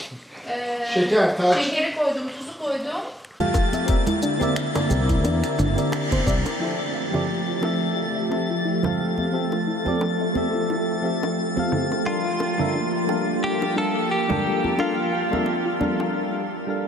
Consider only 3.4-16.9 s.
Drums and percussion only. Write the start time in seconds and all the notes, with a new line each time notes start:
3.40 shaker
3.54 kick, high bongo, shaker
3.73 closed hi-hat, high conga, shaker
3.88 kick, closed hi-hat, shaker
4.07 closed hi-hat, high bongo, low conga
4.22 shaker
4.41 high conga, shaker
4.56 finger snap, closed hi-hat, shaker
4.75 closed hi-hat, high bongo, low conga, shaker
4.90 high conga, shaker
5.09 kick, closed hi-hat, shaker
5.24 closed hi-hat, high bongo, shaker
5.44 finger snap, closed hi-hat, shaker
5.59 low conga, shaker
5.78 closed hi-hat, shaker
5.92 finger snap, closed hi-hat, high bongo, shaker
6.12 kick, closed hi-hat, high conga, low conga, shaker
6.27 kick, shaker
6.46 closed hi-hat, high bongo, shaker
7.14 high bongo, low conga
7.63 high bongo
8.31 high bongo
8.83 high bongo, low conga
9.18 high conga
9.52 high bongo
9.86 high conga
10.01 high bongo
10.35 high conga
10.70 high bongo
11.23 high bongo
11.57 high conga
11.72 low conga
11.92 high bongo
12.40 high bongo
12.59 low conga
13.09 high bongo
13.62 high bongo
14.29 high bongo, low conga
14.64 high conga
14.79 high bongo
15.33 high conga
15.46 high bongo
15.81 high conga
16.00 high bongo